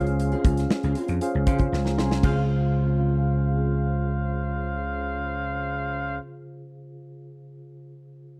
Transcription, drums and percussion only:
0.07 closed hi-hat soft
0.20 closed hi-hat medium
0.32 closed hi-hat soft
0.45 kick loud
0.45 closed hi-hat medium
0.57 snare soft
0.57 closed hi-hat medium
0.70 snare loud
0.83 closed hi-hat soft
0.95 closed hi-hat medium
1.08 closed hi-hat soft
1.21 closed hi-hat medium
1.47 kick medium
1.47 closed hi-hat medium
1.59 kick medium
1.59 closed hi-hat soft
1.73 snare medium
1.86 snare medium
1.98 snare medium
2.11 snare medium
2.23 kick loud
2.23 crash medium

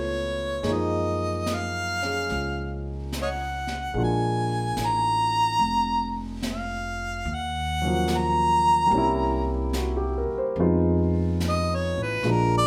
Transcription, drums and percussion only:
0.63 brush sweep soft
0.63 snare soft
1.46 snare soft
1.46 hi-hat pedal soft
2.02 snare soft
2.29 brush sweep soft
2.29 snare soft
3.12 snare soft
3.12 hi-hat pedal soft
3.67 snare soft
3.95 brush sweep soft
4.77 snare soft
4.77 hi-hat pedal soft
5.59 brush sweep soft
6.42 snare soft
6.42 hi-hat pedal soft
7.25 brush sweep soft
8.07 snare soft
8.07 hi-hat pedal medium
8.90 brush sweep soft
9.73 snare soft
9.73 hi-hat pedal medium
10.57 brush sweep soft
11.40 snare soft
11.40 hi-hat pedal soft
12.23 brush sweep soft
12.23 snare soft

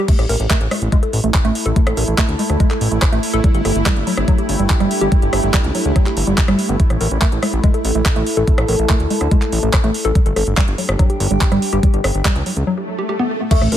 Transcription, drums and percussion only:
0.08 kick loud
0.08 closed hi-hat medium
0.08 crash medium
0.19 cross-stick soft
0.19 closed hi-hat medium
0.29 open hi-hat loud
0.40 closed hi-hat medium
0.50 kick loud
0.50 clap loud
0.50 closed hi-hat medium
0.61 closed hi-hat medium
0.71 cross-stick medium
0.71 open hi-hat loud
0.82 closed hi-hat medium
0.92 kick loud
0.92 closed hi-hat medium
1.03 closed hi-hat medium
1.13 open hi-hat loud
1.24 closed hi-hat medium
1.34 kick loud
1.34 cross-stick soft
1.34 clap loud
1.34 closed hi-hat medium
1.45 closed hi-hat medium
1.55 open hi-hat loud
1.66 closed hi-hat medium
1.76 kick loud
1.76 closed hi-hat medium
1.87 cross-stick medium
1.87 closed hi-hat medium
1.97 open hi-hat loud
2.08 closed hi-hat medium
2.18 kick loud
2.18 clap loud
2.18 closed hi-hat medium
2.29 closed hi-hat medium
2.39 open hi-hat loud
2.50 cross-stick soft
2.50 closed hi-hat medium
2.60 kick loud
2.60 closed hi-hat medium
2.71 clap soft
2.71 closed hi-hat medium
2.81 open hi-hat loud
2.92 closed hi-hat medium
3.02 kick loud
3.02 cross-stick medium
3.02 clap loud
3.02 closed hi-hat medium
3.13 closed hi-hat soft
3.23 open hi-hat loud
3.34 closed hi-hat medium
3.44 kick loud
3.44 closed hi-hat medium
3.55 closed hi-hat medium
3.65 cross-stick soft
3.65 open hi-hat loud
3.75 closed hi-hat soft
3.86 kick loud
3.86 clap loud
3.86 closed hi-hat medium
3.96 closed hi-hat medium
4.07 open hi-hat loud
4.17 cross-stick medium
4.17 closed hi-hat soft
4.28 kick loud
4.28 closed hi-hat medium
4.38 closed hi-hat soft
4.49 open hi-hat loud
4.70 kick loud
4.70 clap loud
4.70 closed hi-hat medium
4.80 cross-stick soft
4.80 closed hi-hat soft
4.91 open hi-hat loud
5.12 kick loud
5.12 closed hi-hat medium
5.22 closed hi-hat medium
5.33 cross-stick medium
5.33 open hi-hat loud
5.43 closed hi-hat soft
5.54 kick loud
5.54 clap loud
5.54 closed hi-hat medium
5.64 closed hi-hat medium
5.75 open hi-hat loud
5.85 closed hi-hat medium
5.96 kick loud
5.96 cross-stick soft
5.96 closed hi-hat medium
6.06 clap soft
6.06 closed hi-hat medium
6.17 open hi-hat loud
6.27 closed hi-hat soft
6.38 kick loud
6.38 clap loud
6.38 closed hi-hat medium
6.48 cross-stick medium
6.48 closed hi-hat soft
6.59 open hi-hat loud
6.69 closed hi-hat soft
6.80 kick loud
6.80 closed hi-hat medium
6.90 cross-stick soft
6.90 closed hi-hat medium
7.01 open hi-hat loud
7.11 closed hi-hat soft
7.22 kick loud
7.22 clap loud
7.22 closed hi-hat medium
7.32 closed hi-hat medium
7.43 cross-stick medium
7.43 open hi-hat loud
7.53 closed hi-hat soft
7.64 kick loud
7.64 closed hi-hat medium
7.74 closed hi-hat medium
7.85 open hi-hat loud
7.95 closed hi-hat soft
8.06 kick loud
8.06 cross-stick soft
8.06 clap loud
8.06 closed hi-hat medium
8.16 closed hi-hat soft
8.27 open hi-hat loud
8.37 closed hi-hat soft
8.47 kick loud
8.47 closed hi-hat medium
8.58 cross-stick medium
8.58 closed hi-hat medium
8.68 open hi-hat loud
8.79 closed hi-hat medium
8.89 kick loud
8.89 clap loud
8.89 closed hi-hat medium
9.00 closed hi-hat medium
9.10 open hi-hat loud
9.21 cross-stick soft
9.21 closed hi-hat medium
9.31 kick loud
9.31 closed hi-hat medium
9.42 clap soft
9.42 closed hi-hat medium
9.52 open hi-hat loud
9.63 closed hi-hat medium
9.73 kick loud
9.73 cross-stick medium
9.73 clap loud
9.73 closed hi-hat medium
9.84 closed hi-hat soft
9.94 open hi-hat loud
10.05 closed hi-hat medium
10.15 kick loud
10.15 closed hi-hat medium
10.26 closed hi-hat medium
10.36 cross-stick soft
10.36 open hi-hat loud
10.57 kick loud
10.57 clap loud
10.57 closed hi-hat medium
10.68 closed hi-hat medium
10.78 open hi-hat loud
10.89 cross-stick medium
10.99 kick loud
10.99 closed hi-hat medium
11.10 closed hi-hat medium
11.20 open hi-hat loud
11.31 closed hi-hat medium
11.41 kick loud
11.41 clap loud
11.41 closed hi-hat medium
11.52 cross-stick soft
11.52 closed hi-hat medium
11.62 open hi-hat loud
11.73 closed hi-hat medium
11.83 kick loud
11.83 closed hi-hat medium
11.94 closed hi-hat medium
12.04 cross-stick medium
12.04 open hi-hat loud
12.15 closed hi-hat medium
12.25 kick loud
12.25 clap loud
12.25 closed hi-hat medium
12.36 closed hi-hat medium
12.46 open hi-hat loud
12.57 closed hi-hat medium
13.51 kick loud
13.51 closed hi-hat medium
13.51 crash loud
13.61 cross-stick soft
13.72 open hi-hat loud

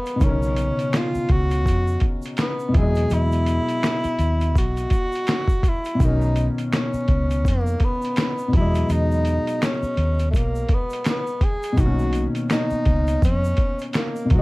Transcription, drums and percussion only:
0.06 closed hi-hat soft
0.06 shaker medium
0.21 kick loud
0.21 closed hi-hat medium
0.21 shaker medium
0.42 shaker soft
0.56 closed hi-hat medium
0.56 shaker soft
0.79 closed hi-hat soft
0.79 shaker soft
0.93 finger snap medium
0.93 snare loud
0.93 closed hi-hat medium
0.93 shaker medium
1.15 shaker soft
1.29 kick medium
1.29 closed hi-hat medium
1.51 closed hi-hat soft
1.51 shaker soft
1.66 kick medium
1.66 closed hi-hat medium
1.66 shaker medium
1.87 shaker medium
2.00 kick medium
2.00 closed hi-hat medium
2.22 closed hi-hat soft
2.22 shaker soft
2.37 finger snap medium
2.37 snare loud
2.37 closed hi-hat medium
2.37 shaker medium
2.59 shaker soft
2.74 kick loud
2.74 closed hi-hat medium
2.95 closed hi-hat medium
2.95 shaker soft
3.10 closed hi-hat medium
3.10 shaker medium
3.32 closed hi-hat soft
3.32 shaker soft
3.46 closed hi-hat medium
3.46 shaker soft
3.69 closed hi-hat soft
3.69 shaker soft
3.83 finger snap medium
3.83 snare loud
3.83 closed hi-hat medium
3.83 shaker medium
4.04 closed hi-hat soft
4.04 shaker medium
4.19 closed hi-hat medium
4.19 shaker soft
4.41 closed hi-hat soft
4.41 shaker soft
4.56 kick medium
4.56 closed hi-hat medium
4.56 shaker medium
4.77 closed hi-hat soft
4.77 shaker medium
4.90 kick medium
4.90 closed hi-hat medium
4.90 shaker medium
5.12 closed hi-hat soft
5.12 shaker soft
5.27 finger snap medium
5.27 snare loud
5.27 closed hi-hat medium
5.27 shaker medium
5.48 kick medium
5.48 shaker soft
5.63 kick medium
5.63 closed hi-hat medium
5.63 shaker soft
5.85 closed hi-hat medium
5.85 shaker soft
6.00 kick loud
6.00 closed hi-hat medium
6.00 shaker medium
6.22 shaker soft
6.36 closed hi-hat medium
6.36 shaker soft
6.58 closed hi-hat medium
6.58 shaker soft
6.73 finger snap medium
6.73 snare loud
6.73 closed hi-hat medium
6.73 shaker medium
6.94 shaker medium
7.08 kick medium
7.08 closed hi-hat medium
7.30 closed hi-hat soft
7.30 shaker soft
7.45 kick medium
7.45 closed hi-hat medium
7.45 shaker medium
7.67 shaker medium
7.80 kick medium
7.80 closed hi-hat medium
8.02 closed hi-hat soft
8.02 shaker medium
8.16 finger snap medium
8.16 snare loud
8.16 closed hi-hat medium
8.16 shaker medium
8.38 shaker soft
8.53 kick loud
8.53 closed hi-hat medium
8.75 closed hi-hat medium
8.75 shaker medium
8.89 closed hi-hat medium
8.89 shaker medium
9.11 shaker soft
9.25 closed hi-hat medium
9.25 shaker soft
9.47 closed hi-hat soft
9.47 shaker soft
9.62 finger snap medium
9.62 snare loud
9.62 closed hi-hat medium
9.62 shaker medium
9.83 shaker soft
9.97 closed hi-hat medium
10.19 closed hi-hat soft
10.19 shaker soft
10.34 kick medium
10.34 closed hi-hat medium
10.34 shaker medium
10.55 shaker medium
10.69 kick medium
10.69 closed hi-hat medium
10.90 closed hi-hat soft
10.90 shaker soft
11.04 finger snap medium
11.04 snare loud
11.04 closed hi-hat medium
11.04 shaker medium
11.27 shaker soft
11.41 kick medium
11.41 closed hi-hat medium
11.63 closed hi-hat medium
11.63 shaker medium
11.77 kick loud
11.77 closed hi-hat medium
11.77 shaker medium
11.99 shaker soft
12.13 closed hi-hat medium
12.13 shaker soft
12.35 closed hi-hat medium
12.35 shaker soft
12.50 finger snap loud
12.50 snare loud
12.50 closed hi-hat medium
12.50 shaker medium
12.70 shaker soft
12.85 kick medium
12.85 closed hi-hat medium
13.07 closed hi-hat soft
13.07 shaker soft
13.22 kick medium
13.22 closed hi-hat medium
13.22 shaker medium
13.44 shaker medium
13.57 kick medium
13.57 closed hi-hat medium
13.79 closed hi-hat soft
13.79 shaker medium
13.93 finger snap medium
13.93 snare loud
13.93 closed hi-hat medium
13.93 shaker medium
14.16 shaker soft
14.30 kick loud
14.30 closed hi-hat medium

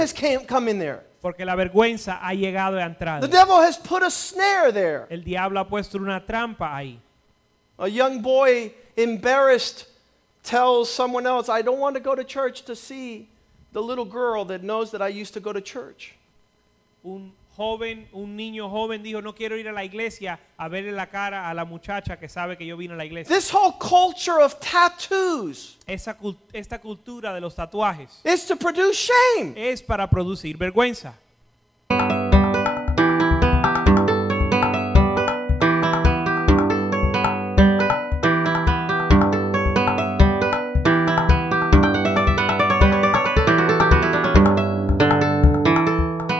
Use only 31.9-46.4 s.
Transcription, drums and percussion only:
32.00 calabash click soft
32.33 calabash thump medium
32.44 calabash click soft
32.66 calabash click soft
32.77 calabash click soft
32.88 calabash thump soft
32.88 calabash click soft
32.99 calabash click soft
33.09 calabash click soft
33.20 calabash click soft
33.31 calabash thump soft
33.42 calabash thump soft
33.53 calabash thump soft
33.64 calabash click soft
33.75 calabash click soft
33.86 calabash thump medium
33.97 calabash click soft
34.08 calabash click soft
34.40 calabash thump soft
34.63 calabash click soft
34.95 calabash thump medium
35.17 calabash click soft
35.28 calabash click soft
35.49 calabash thump soft
35.61 calabash click soft
35.83 calabash click soft
35.93 calabash click soft
36.04 calabash thump medium
36.37 calabash click soft
36.48 calabash thump medium
36.59 calabash click soft
36.70 calabash click soft
37.03 calabash thump soft
37.25 calabash click soft
37.57 calabash thump medium
37.79 calabash click soft
37.90 calabash click soft
38.12 calabash thump soft
38.23 calabash click soft
38.45 calabash click soft
38.55 calabash click soft
38.67 calabash thump soft
39.00 calabash click soft
39.10 calabash thump soft
39.22 calabash click soft
39.33 calabash click soft
39.66 calabash thump soft
39.88 calabash click soft
40.20 calabash thump medium
40.43 calabash click soft
40.53 calabash click soft
40.75 calabash thump soft
40.86 calabash click soft
41.07 calabash click soft
41.18 calabash click soft
41.29 calabash thump medium
41.62 calabash click soft
41.73 calabash thump medium
41.73 calabash click soft
41.84 calabash click soft
42.16 calabash click soft
42.27 calabash thump soft
42.49 calabash click soft
42.71 calabash click soft
42.81 calabash thump medium
42.92 calabash click soft
43.14 calabash click soft
43.25 calabash click soft
43.36 calabash thump soft
43.59 calabash click soft
43.80 calabash click soft
43.91 calabash thump medium
43.91 calabash click soft
44.03 calabash click soft
44.13 calabash click soft
44.24 calabash click soft
44.34 calabash thump medium
44.46 calabash click soft
44.89 calabash thump medium
44.89 calabash click soft
45.00 calabash click soft
45.11 calabash click medium
45.44 calabash thump medium
45.44 calabash click soft
45.54 calabash click soft
45.66 calabash click soft
45.76 calabash click medium
45.87 calabash click soft
45.99 calabash thump soft
46.20 calabash click soft

